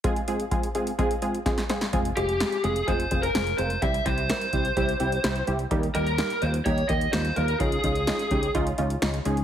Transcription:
<<
  \new Staff \with { instrumentName = "Lead electric guitar" } { \time 4/4 \key f \minor \tempo 4 = 127 r1 | r8 g'4 aes'8 c''8. bes'8. c''8 | e''8 c''2. r8 | r8 bes'4 c''8 des''8 ees''8 c''8 bes'8 |
aes'2 r2 | }
  \new Staff \with { instrumentName = "Analog polysynth" } { \time 4/4 \key f \minor <aes c' f' aes'>8 <aes c' f' aes'>8 <aes c' f' aes'>8 <aes c' f' aes'>8 <aes c' f' aes'>8 <aes c' f' aes'>8 <aes c' f' aes'>8 <aes c' f' aes'>8 | <aes c' f' aes'>8 <aes c' f' aes'>8 <aes c' f' aes'>8 <aes c' f' aes'>8 <aes c' f' aes'>8 <aes c' f' aes'>8 <aes c' f' aes'>8 <aes c' f' bes'>8 | <g c' e' g'>8 <g c' e' g'>8 <g c' e' bes'>8 <g c' e' g'>8 <g c' e' g'>8 <g c' e' g'>8 <g c' e' g'>8 <g c' e' g'>8 | <g bes ees' g'>8 <g bes ees' g'>8 <g bes ees' g'>8 <g bes ees' f'>8 <g bes ees' g'>8 <g bes ees' g'>8 <g bes ees' f'>8 <g bes ees' f'>8 |
<aes des' ees' f'>8 <aes des' ees' f'>8 <aes des' ees' f'>8 <aes des' ees' g'>8 <aes des' ees' f'>8 <aes des' ees' f'>8 <aes des' ees' f'>8 <aes des' ees' aes'>8 | }
  \new Staff \with { instrumentName = "Fretless electric bass" } { \clef bass \time 4/4 \key f \minor r1 | f,,8 f,,8. r16 f,,8 f,,8 f,,8 f,,8 f,,8 | c,8 c,8. r16 c,8 c,8 c,8 c,8 c,8 | ees,8 ees,8. r16 ees,8 ees,8 ees,8 ees,8 ees,8 |
des,8 des,8. r16 des,8 des,8 des,8 des,8 des,8 | }
  \new DrumStaff \with { instrumentName = "Drums" } \drummode { \time 4/4 <hh bd>16 hh16 hh16 hh16 <hh bd>16 hh16 hh16 hh16 <hh bd>16 hh16 hh16 hh16 <hh bd sn>16 <hh sn>16 <hh sn>16 <hh sn>16 | <hh bd>16 hh16 hh16 hh16 <hh sn>16 hh16 hh16 hh16 <hh bd>16 hh16 <hh bd>16 hh16 <hh sn>16 hh16 hh16 hh16 | <hh bd>16 hh16 <hh bd>16 hh16 <hh sn>16 hh16 <hh bd>16 hh16 <hh bd>16 hh16 hh16 hh16 <hh sn>16 hh16 hh16 hh16 | <hh bd>16 hh16 hh16 hh16 <hh sn>16 hh16 hh16 hh16 <hh bd>16 hh16 <hh bd>16 hh16 <hh sn>16 hh16 hh16 hh16 |
<hh bd>16 hh16 <hh bd>16 hh16 <hh sn>16 hh16 <hh bd>16 hh16 <hh bd>16 hh16 hh16 hh16 <hh sn>16 hh16 hh16 hh16 | }
>>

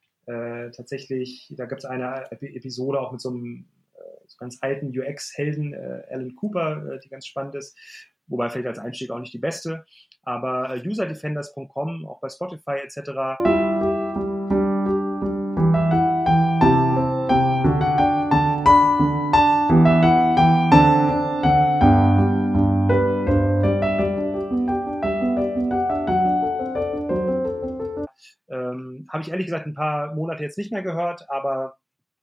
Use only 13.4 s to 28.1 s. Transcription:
<<
  \new Staff \with { instrumentName = "Grand piano" } { \time 6/8 \key g \mixolydian \tempo 4. = 58 << { e''4. r4. | \key g \major r16 e''16 fis''8 g''8 a''4 g''8 | r16 fis''16 g''8 a''8 b''4 a''8 | r16 e''16 fis''8 g''8 a''4 fis''8 |
g''4. b'8 c''8 d''16 e''16 | d''4 g''8 e''8 d''8 fis''16 e''16 | fis''4 d''8 c''8 r4 | } \\ { <e' g'>4. <d' g'>4. | <e' g'>4. <e' g'>4. | <d' fis'>2. | <b g'>4. <c' d'>4. |
<b d'>2. | r2. | r2. | } >> }
  \new Staff \with { instrumentName = "Grand piano" } { \time 6/8 \key g \mixolydian g8 g'8 g8 g8 g'8 g8 | \key g \major e8 e'8 e8 c8 c'8 c8 | d8 d'8 d8 d'8 d8 d'8 | e8 e'8 e8 d8 d'8 d8 |
g,8 g8 g,8 g8 g,8 g8 | g16 d'16 g'16 b16 g'16 d'16 g16 b16 g'16 b16 g'16 d'16 | fis16 d'16 a'16 c'16 a'16 d'16 fis16 c'16 a'16 c'16 a'16 d'16 | }
>>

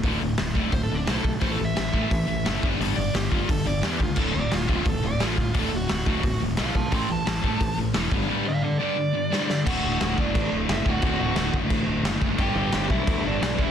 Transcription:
<<
  \new Staff \with { instrumentName = "Overdriven electric guitar" } { \time 4/4 \key d \major \tempo 4 = 175 r2 \tuplet 3/2 { c''8 a'8 d'8 c''8 a'8 r8 } | \tuplet 3/2 { c''8 a'8 e''8~ } e''2~ e''8 r8 | r8 d''8 g'8 f'8 a'8 d''8 g'8 f'8 | a'8 d''8 f'8 f'8 a'8 d''8 f'8 f'8 |
a'8 fis'2 r8 <c'' f''>8 <f'' a''>8 | <g'' c'''>8 a''2 r4. | r8 <d'' f''>8 <a' d''>8 d''2~ d''8 | <fis' fis''>4. <d' d''>4 r8 <e' e''>8 <fis' fis''>8~ |
<fis' fis''>4. r2 r8 | <g' g''>4. <e' e''>4 <d' d''>8 <d' d''>8 <e' e''>8 | }
  \new Staff \with { instrumentName = "Distorted electric guitar" } { \clef bass \time 4/4 \key d \major <d, a, d>8 <d, a,>8 <d, a,>8 <d, a, d>8 <d, a,>8 <d, a,>8 <d, a, d>8 <d, a,>8 | <a, e a>8 <a, e>8 <a, e>8 <a, e a>8 <a, e>8 <a, e>8 <a, e a>8 <g, d g>8 | <g, d g>8 <g, d>8 <g, d>8 <g, d g>8 <g, d>8 <g, d>8 <g, d g>8 <g, d>8 | <d, a, d>8 <d, a,>8 <d, a,>8 <d, a, d>8 <d, a,>8 <d, a,>8 <d, a, d>8 <d, a,>8 |
<d, a, d>8 <d, a,>8 <d, a,>8 <d, a, d>8 <d, a,>8 <d, a,>8 <d, a, d>8 <d, a,>8 | <a, e a>8 <a, e>8 <a, e>8 <a, e a>8 <a, e>8 <a, e>8 <a, e a>8 <g, d g>8 | <g, d g>8 <g, d>8 <g, d>8 <g, d g>8 <g, d>8 <g, d>8 <g, d g>8 <g, d>8 | <d, a, d a fis'>1 |
<d, a, d a fis'>1 | <g, d g b d' g'>1 | }
  \new Staff \with { instrumentName = "Distorted electric guitar" } { \clef bass \time 4/4 \key d \major <d, a, d>8 <d, a,>8 <d, a,>8 <d, a, d>8 <d, a,>8 <d, a,>8 <d, a, d>8 <d, a,>8 | <a, e a>8 <a, e>8 <a, e>8 <a, e a>8 <a, e>8 <a, e>8 <a, e a>8 <g, d g>8 | <g, d g>8 <g, d>8 <g, d>8 <g, d g>8 <g, d>8 <g, d>8 <g, d g>8 <g, d>8 | <d, a, d>8 <d, a,>8 <d, a,>8 <d, a, d>8 <d, a,>8 <d, a,>8 <d, a, d>8 <d, a,>8 |
<d, a, d>8 <d, a,>8 <d, a,>8 <d, a, d>8 <d, a,>8 <d, a,>8 <d, a, d>8 <d, a,>8 | <a, e a>8 <a, e>8 <a, e>8 <a, e a>8 <a, e>8 <a, e>8 <a, e a>8 <g, d g>8 | <g, d g>8 <g, d>8 <g, d>8 <g, d g>8 <g, d>8 <g, d>8 <g, d g>8 <g, d>8 | <d, a, d>2.~ <d, a, d>8 <d, a, d>8 |
<d, a, d>2.~ <d, a, d>8 <d, a, d>8 | <g, d g>2.~ <g, d g>8 <g, d g>8 | }
  \new Staff \with { instrumentName = "Fretless electric bass" } { \clef bass \time 4/4 \key d \major d,,8 d,,8 d,,8 d,,8 d,,8 d,,8 b,,8 b,,8 | a,,8 a,,8 a,,8 a,,8 a,,8 a,,8 fis,,8 g,,8 | g,,8 g,,8 g,,8 g,,8 g,,8 g,,8 e,8 cis,8 | d,,8 d,,8 d,,8 d,,8 d,,8 d,,8 a,,8 d,,8 |
d,,8 d,,8 d,,8 d,,8 d,,8 d,,8 b,,8 b,,8 | a,,8 a,,8 a,,8 a,,8 a,,8 a,,8 e,,8 g,,8 | r1 | d,,8 d,,8 d,,8 fis,,8 a,,8 d,,8 fis,,8 d,,8 |
d,,8 d,,8 d,,8 fis,,8 a,,8 d,,8 fis,,8 fis,,8 | g,,8 g,,8 g,,8 b,,8 d,8 g,,8 b,,8 ees,,8 | }
  \new DrumStaff \with { instrumentName = "Drums" } \drummode { \time 4/4 <hho bd>4 <hho sn>8 bd8 <hho bd>4 <hho sn>8 bd8 | <hho bd>4 <hho sn>8 bd8 <hho bd>4 <hho sn>8 bd8 | hho4 <hho sn>8 bd8 <hho bd>4 <hho sn>8 bd8 | <cymc bd>4 <hho sn>8 bd8 <hho bd>4 <hho sn>8 bd8 |
<hho bd>4 <hho sn>8 bd8 <hho bd>4 <hho sn>8 bd8 | <hho bd>4 <hho sn>8 bd8 <hho bd>4 <hho sn>8 bd8 | r4 r4 r4 sn8 sn8 | <cymc bd>4 <cymc sn>8 bd8 <cymc bd>4 <cymc sn>8 bd8 |
<cymc bd>4 <cymc sn>8 bd8 <cymc bd>4 <cymc sn>8 bd8 | <cymc bd>4 <cymc sn>8 bd8 <cymc bd>4 <cymc sn>8 bd8 | }
>>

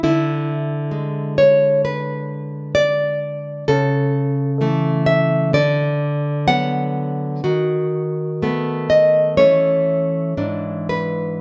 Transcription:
\new Staff \with { instrumentName = "Nylon-string guitar" } { \time 4/4 \key a \major \tempo 4 = 64 << { e'4. cis''8 b'4 d''4 | a'4. e''8 d''4 fis''4 | fis'4. dis''8 cis''4. b'8 | } \\ { d4 gis2. | cis4 <e a>4 d4 <fis b>4 | dis4 <a b>4 <e a cis'>4 <gis, e d'>4 | } >> }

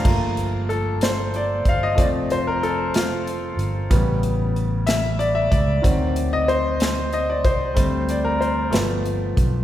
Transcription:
<<
  \new Staff \with { instrumentName = "Grand piano" } { \time 6/8 \key g \minor \tempo 4. = 62 f''16 r8. a'8 c''8 d''8 f''16 ees''16 | d''8 c''16 bes'16 a'8 f'8 r4 | r4. e''8 d''16 e''16 d''8~ | d''8. ees''16 c''4 ees''16 d''16 c''8~ |
c''8 d''16 bes'16 c''8 r4. | }
  \new Staff \with { instrumentName = "Grand piano" } { \time 6/8 \key g \minor <f a bes>2. | <f a c'>4. r4. | <cis g b>8 r2 r8 | <ees fis c'>4. r4. |
<g a c'>4. <f a b>4. | }
  \new Staff \with { instrumentName = "Fingered electric bass" } { \clef bass \time 6/8 \key g \minor g,,2~ g,,8 g,,8 | f,,2~ f,,8 g,,8 | a,,2~ a,,8 cis,8 | d,2~ d,8 c,8 |
d,4. g,,4 b,,8 | }
  \new DrumStaff \with { instrumentName = "Drums" } \drummode { \time 6/8 <cymc bd>8 hh8 hh8 <hh sn>8 hh8 <hh bd>8 | <hh bd>8 hh8 hh8 <hh sn>8 hh8 hh8 | <hh bd>8 hh8 hh8 <hh sn>8 hh8 <hh bd>8 | <hh bd>8 hh8 hh8 <hh sn>8 hh8 <hh bd>8 |
<hh bd>8 hh8 hh8 <hh sn>8 hh8 <hh bd>8 | }
>>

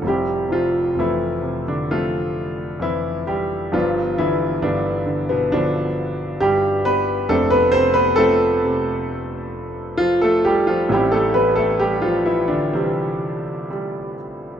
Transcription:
<<
  \new Staff \with { instrumentName = "Grand piano" } { \time 4/4 \key f \lydian \tempo 4 = 66 <g c' e' g'>8 <f f'>8 <e a e'>8. <d d'>16 <f a c' f'>4 <e e'>8 <g g'>8 | <f b d' f'>8 <e e'>8 <d b d'>8. <b, b>16 <d f b d'>4 <g g'>8 <b b'>8 | <a c' d' a'>16 <b b'>16 <c' c''>16 <b b'>16 <a c' a'>2 f'16 <a a'>16 <g g'>16 <f f'>16 | <g c' e' g'>16 <a a'>16 <b b'>16 <a a'>16 <g g'>16 <f f'>16 e'16 <d d'>16 <c e g c'>4. r8 | }
  \new Staff \with { instrumentName = "Grand piano" } { \clef bass \time 4/4 \key f \lydian <f,, f,>8 c8 f,8 c4. f,4 | <g,, g,>8 d8 g,8 d4. g,4 | <f,, f,>8 c8 f8 c4. f4 | <a,, a,>8 e4 e4. g4 | }
>>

